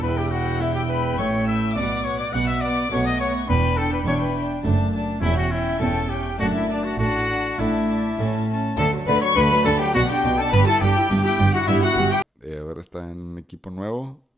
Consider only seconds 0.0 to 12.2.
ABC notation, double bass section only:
X:1
M:3/4
L:1/8
Q:1/4=104
K:D
V:1 name="Double bass section" clef=bass
E,,,4 A,,,2 | B,,,2 B,,,2 B,,,2 | E,,,2 E,,,2 F,,,2 | E,,,2 E,,,2 F,,,2 |
A,,,2 A,,,2 A,,,2 | D,, D,, D,, D,, B,,, B,,, | G,,, G,,, G,,, G,,, G,,, G,,, |]